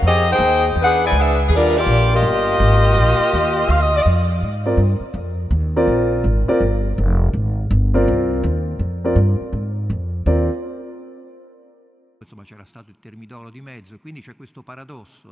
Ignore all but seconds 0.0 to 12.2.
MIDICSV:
0, 0, Header, 1, 5, 480
1, 0, Start_track
1, 0, Key_signature, -3, "major"
1, 0, Tempo, 365408
1, 45, Time_signature, 4, 2, 24, 8
1, 16038, End_track
2, 0, Start_track
2, 0, Title_t, "Saxophone section"
2, 0, Program_c, 0, 65
2, 78, Note_on_c, 0, 68, 92
2, 81, Note_on_c, 0, 60, 88
2, 89, Note_on_c, 0, 67, 98
2, 90, Note_on_c, 0, 75, 108
2, 348, Note_off_c, 0, 68, 0
2, 350, Note_off_c, 0, 60, 0
2, 354, Note_off_c, 0, 67, 0
2, 355, Note_off_c, 0, 75, 0
2, 405, Note_on_c, 0, 63, 99
2, 405, Note_on_c, 0, 79, 118
2, 407, Note_on_c, 0, 72, 98
2, 413, Note_on_c, 0, 68, 101
2, 859, Note_off_c, 0, 63, 0
2, 859, Note_off_c, 0, 79, 0
2, 860, Note_off_c, 0, 72, 0
2, 863, Note_off_c, 0, 68, 0
2, 1078, Note_on_c, 0, 71, 96
2, 1082, Note_on_c, 0, 62, 93
2, 1086, Note_on_c, 0, 68, 101
2, 1089, Note_on_c, 0, 78, 120
2, 1330, Note_off_c, 0, 71, 0
2, 1332, Note_off_c, 0, 62, 0
2, 1334, Note_off_c, 0, 68, 0
2, 1336, Note_off_c, 0, 78, 0
2, 1378, Note_on_c, 0, 74, 89
2, 1382, Note_on_c, 0, 64, 87
2, 1386, Note_on_c, 0, 71, 92
2, 1396, Note_on_c, 0, 80, 104
2, 1509, Note_off_c, 0, 74, 0
2, 1511, Note_off_c, 0, 64, 0
2, 1514, Note_off_c, 0, 71, 0
2, 1519, Note_off_c, 0, 80, 0
2, 1556, Note_on_c, 0, 71, 83
2, 1564, Note_on_c, 0, 76, 95
2, 1566, Note_on_c, 0, 68, 87
2, 1570, Note_on_c, 0, 62, 94
2, 1829, Note_off_c, 0, 71, 0
2, 1833, Note_off_c, 0, 76, 0
2, 1834, Note_off_c, 0, 68, 0
2, 1836, Note_off_c, 0, 62, 0
2, 1951, Note_on_c, 0, 68, 86
2, 1981, Note_off_c, 0, 68, 0
2, 2030, Note_on_c, 0, 65, 87
2, 2031, Note_on_c, 0, 62, 94
2, 2036, Note_on_c, 0, 70, 98
2, 2044, Note_on_c, 0, 55, 96
2, 2306, Note_off_c, 0, 62, 0
2, 2306, Note_off_c, 0, 65, 0
2, 2309, Note_off_c, 0, 70, 0
2, 2313, Note_off_c, 0, 55, 0
2, 2322, Note_on_c, 0, 74, 103
2, 2325, Note_on_c, 0, 58, 94
2, 2325, Note_on_c, 0, 67, 93
2, 2328, Note_on_c, 0, 65, 92
2, 2779, Note_off_c, 0, 74, 0
2, 2781, Note_off_c, 0, 58, 0
2, 2781, Note_off_c, 0, 67, 0
2, 2782, Note_off_c, 0, 65, 0
2, 2799, Note_on_c, 0, 75, 104
2, 2810, Note_on_c, 0, 67, 84
2, 2816, Note_on_c, 0, 58, 93
2, 2816, Note_on_c, 0, 65, 97
2, 4823, Note_off_c, 0, 75, 0
2, 4828, Note_off_c, 0, 67, 0
2, 4831, Note_off_c, 0, 58, 0
2, 4831, Note_off_c, 0, 65, 0
2, 4854, Note_on_c, 0, 77, 75
2, 5003, Note_on_c, 0, 75, 81
2, 5006, Note_off_c, 0, 77, 0
2, 5156, Note_off_c, 0, 75, 0
2, 5196, Note_on_c, 0, 74, 84
2, 5262, Note_on_c, 0, 75, 79
2, 5263, Note_off_c, 0, 74, 0
2, 5340, Note_off_c, 0, 75, 0
2, 16038, End_track
3, 0, Start_track
3, 0, Title_t, "Grand piano"
3, 0, Program_c, 1, 0
3, 6116, Note_on_c, 1, 60, 64
3, 6120, Note_on_c, 1, 65, 62
3, 6127, Note_on_c, 1, 74, 78
3, 6129, Note_on_c, 1, 70, 64
3, 6273, Note_off_c, 1, 60, 0
3, 6274, Note_off_c, 1, 65, 0
3, 6278, Note_off_c, 1, 74, 0
3, 6279, Note_off_c, 1, 70, 0
3, 7571, Note_on_c, 1, 60, 79
3, 7573, Note_on_c, 1, 70, 73
3, 7575, Note_on_c, 1, 65, 79
3, 7580, Note_on_c, 1, 74, 89
3, 8183, Note_off_c, 1, 60, 0
3, 8184, Note_off_c, 1, 65, 0
3, 8184, Note_off_c, 1, 70, 0
3, 8187, Note_off_c, 1, 74, 0
3, 8516, Note_on_c, 1, 65, 75
3, 8517, Note_on_c, 1, 60, 80
3, 8525, Note_on_c, 1, 74, 93
3, 8535, Note_on_c, 1, 70, 74
3, 8672, Note_off_c, 1, 65, 0
3, 8673, Note_off_c, 1, 60, 0
3, 8677, Note_off_c, 1, 74, 0
3, 8682, Note_off_c, 1, 70, 0
3, 10433, Note_on_c, 1, 60, 80
3, 10433, Note_on_c, 1, 65, 68
3, 10440, Note_on_c, 1, 70, 75
3, 10444, Note_on_c, 1, 74, 81
3, 11052, Note_off_c, 1, 60, 0
3, 11053, Note_off_c, 1, 65, 0
3, 11056, Note_off_c, 1, 70, 0
3, 11058, Note_off_c, 1, 74, 0
3, 11882, Note_on_c, 1, 60, 64
3, 11882, Note_on_c, 1, 70, 62
3, 11891, Note_on_c, 1, 65, 62
3, 11895, Note_on_c, 1, 74, 74
3, 12034, Note_off_c, 1, 60, 0
3, 12034, Note_off_c, 1, 70, 0
3, 12038, Note_off_c, 1, 65, 0
3, 12040, Note_off_c, 1, 74, 0
3, 13484, Note_on_c, 1, 60, 63
3, 13488, Note_on_c, 1, 65, 56
3, 13492, Note_on_c, 1, 70, 56
3, 13494, Note_on_c, 1, 74, 72
3, 13761, Note_off_c, 1, 60, 0
3, 13763, Note_off_c, 1, 65, 0
3, 13765, Note_off_c, 1, 70, 0
3, 13766, Note_off_c, 1, 74, 0
3, 16038, End_track
4, 0, Start_track
4, 0, Title_t, "Upright bass"
4, 0, Program_c, 2, 32
4, 32, Note_on_c, 2, 41, 88
4, 499, Note_off_c, 2, 41, 0
4, 507, Note_on_c, 2, 39, 100
4, 982, Note_off_c, 2, 39, 0
4, 994, Note_on_c, 2, 40, 86
4, 1461, Note_off_c, 2, 40, 0
4, 1469, Note_on_c, 2, 37, 98
4, 1944, Note_off_c, 2, 37, 0
4, 1960, Note_on_c, 2, 39, 90
4, 2430, Note_off_c, 2, 39, 0
4, 2446, Note_on_c, 2, 34, 92
4, 2913, Note_off_c, 2, 34, 0
4, 2919, Note_on_c, 2, 31, 90
4, 3390, Note_off_c, 2, 31, 0
4, 3415, Note_on_c, 2, 32, 102
4, 3878, Note_off_c, 2, 32, 0
4, 3895, Note_on_c, 2, 34, 89
4, 4178, Note_off_c, 2, 34, 0
4, 4380, Note_on_c, 2, 39, 93
4, 4837, Note_off_c, 2, 39, 0
4, 4844, Note_on_c, 2, 38, 84
4, 5313, Note_off_c, 2, 38, 0
4, 5330, Note_on_c, 2, 41, 88
4, 5796, Note_off_c, 2, 41, 0
4, 5809, Note_on_c, 2, 44, 78
4, 6262, Note_off_c, 2, 44, 0
4, 6270, Note_on_c, 2, 43, 93
4, 6562, Note_off_c, 2, 43, 0
4, 6750, Note_on_c, 2, 41, 88
4, 7225, Note_off_c, 2, 41, 0
4, 7234, Note_on_c, 2, 39, 94
4, 7708, Note_off_c, 2, 39, 0
4, 7718, Note_on_c, 2, 34, 87
4, 8190, Note_off_c, 2, 34, 0
4, 8196, Note_on_c, 2, 32, 92
4, 8488, Note_off_c, 2, 32, 0
4, 8676, Note_on_c, 2, 31, 84
4, 9148, Note_off_c, 2, 31, 0
4, 9170, Note_on_c, 2, 29, 90
4, 9627, Note_off_c, 2, 29, 0
4, 9635, Note_on_c, 2, 32, 89
4, 10107, Note_off_c, 2, 32, 0
4, 10123, Note_on_c, 2, 31, 101
4, 10591, Note_off_c, 2, 31, 0
4, 10612, Note_on_c, 2, 36, 94
4, 11075, Note_off_c, 2, 36, 0
4, 11082, Note_on_c, 2, 39, 101
4, 11544, Note_off_c, 2, 39, 0
4, 11552, Note_on_c, 2, 41, 81
4, 12020, Note_off_c, 2, 41, 0
4, 12028, Note_on_c, 2, 43, 93
4, 12322, Note_off_c, 2, 43, 0
4, 12515, Note_on_c, 2, 44, 83
4, 12986, Note_off_c, 2, 44, 0
4, 13002, Note_on_c, 2, 41, 90
4, 13469, Note_off_c, 2, 41, 0
4, 13479, Note_on_c, 2, 39, 89
4, 13767, Note_off_c, 2, 39, 0
4, 16038, End_track
5, 0, Start_track
5, 0, Title_t, "Muted upright bass strokes"
5, 4198, Note_on_c, 9, 29, 43
5, 4330, Note_off_c, 9, 29, 0
5, 6569, Note_on_c, 9, 29, 46
5, 6701, Note_off_c, 9, 29, 0
5, 8522, Note_on_c, 9, 29, 45
5, 8653, Note_off_c, 9, 29, 0
5, 12354, Note_on_c, 9, 29, 42
5, 12485, Note_off_c, 9, 29, 0
5, 16038, End_track
0, 0, End_of_file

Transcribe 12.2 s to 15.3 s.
insomma c'era stato il termidoro di mezzo e quindi c'è questo paradosso.